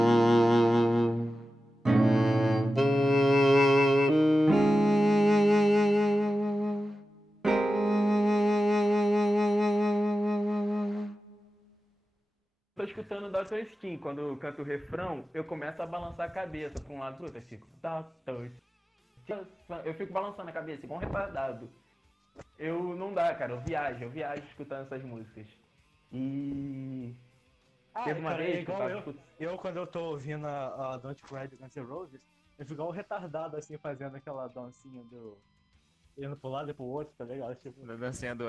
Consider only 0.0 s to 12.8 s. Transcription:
Already playing: baritone saxophone A#2, hollow-body jazz guitar D#3 G#3 C#4 F4
1.85 hollow-body jazz guitar B2 A3 C#4 D#4
1.91 baritone saxophone A2
2.77 baritone saxophone C#3
4.09 baritone saxophone D#3
4.47 hollow-body jazz guitar D#3 G#3 C#4
4.52 baritone saxophone G#3, hollow-body jazz guitar F4
7.45 hollow-body jazz guitar G#3 C4 G4 A#4
7.50 baritone saxophone G#3

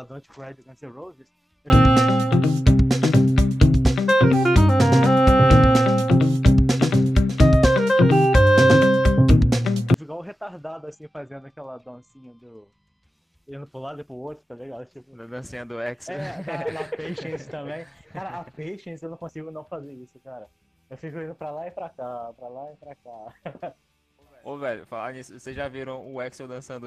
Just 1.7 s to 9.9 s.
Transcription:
Already playing: alto saxophone C4
1.72 double bass A#2, clean electric guitar D#3, kick, closed hi-hat
1.85 kick
1.97 snare, closed hi-hat
2.08 clean electric guitar G3, snare
2.20 closed hi-hat
2.32 double bass C3, clean electric guitar F3, closed hi-hat
2.44 clean electric guitar D#3, open hi-hat
2.56 closed hi-hat
2.67 double bass C3, clean electric guitar G3, kick, closed hi-hat
2.79 kick
2.91 snare, closed hi-hat
3.03 clean electric guitar D#3, snare, closed hi-hat
3.13 double bass C3, clean electric guitar G3, snare, closed hi-hat
3.28 closed hi-hat
3.38 clean electric guitar G3, kick, closed hi-hat
3.51 closed hi-hat
3.61 double bass C3, clean electric guitar D#3, kick, closed hi-hat
3.74 kick, closed hi-hat
3.85 kick, snare, closed hi-hat
3.98 clean electric guitar G3, snare
4.09 alto saxophone C5, closed hi-hat
4.21 double bass C3, clean electric guitar F3, alto saxophone A#4
4.31 clean electric guitar C3, alto saxophone G4, open hi-hat
4.45 alto saxophone F4, closed hi-hat
4.56 double bass G2, clean electric guitar G3, alto saxophone D#4, kick, closed hi-hat
4.69 alto saxophone C4, closed hi-hat
4.80 double bass C3, alto saxophone A#3, snare, closed hi-hat
4.92 double bass C3, snare, closed hi-hat
5.03 clean electric guitar G3, alto saxophone C4, snare, closed hi-hat
5.17 closed hi-hat
5.27 double bass C3, clean electric guitar G3, kick, closed hi-hat
5.39 double bass C3
5.50 double bass A#2, clean electric guitar D#3, kick, snare, closed hi-hat
5.64 kick
5.75 snare, closed hi-hat
5.86 clean electric guitar G3, snare
5.98 closed hi-hat
6.10 double bass C3, clean electric guitar F3, closed hi-hat
6.21 clean electric guitar D#3, open hi-hat
6.35 closed hi-hat
6.45 double bass C3, clean electric guitar G3, kick, closed hi-hat
6.58 kick
6.69 snare, closed hi-hat
6.81 clean electric guitar D#3, snare, closed hi-hat
6.92 double bass C3, clean electric guitar G3, snare, closed hi-hat
7.06 closed hi-hat
7.16 clean electric guitar G3, kick, closed hi-hat
7.29 snare, closed hi-hat
7.40 double bass C3, clean electric guitar D#3, alto saxophone D#5, kick, snare, closed hi-hat
7.53 kick, closed hi-hat
7.63 alto saxophone C5, kick, snare, closed hi-hat
7.76 clean electric guitar G3, alto saxophone A#4, snare
7.87 alto saxophone C5, closed hi-hat
7.99 double bass C3, clean electric guitar F3, alto saxophone A#4
8.10 clean electric guitar D#3, alto saxophone G4, open hi-hat
8.24 closed hi-hat
8.34 double bass G2, alto saxophone C5, muted clean electric guitar stroke, kick, closed hi-hat
8.47 closed hi-hat
8.58 double bass C3, snare, closed hi-hat
8.70 double bass C3, clean electric guitar D#3, snare, closed hi-hat
8.82 clean electric guitar G3, snare, closed hi-hat
8.94 closed hi-hat
9.05 double bass C3, clean electric guitar G3, kick, closed hi-hat
9.18 double bass C3
9.28 double bass A#2, clean electric guitar D#3, kick, closed hi-hat
9.42 kick
9.52 snare, closed hi-hat
9.65 clean electric guitar G3, snare
9.76 closed hi-hat
9.89 double bass C3, clean electric guitar F3, closed hi-hat

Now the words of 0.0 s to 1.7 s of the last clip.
Don't Cry do Guns N' Roses, eu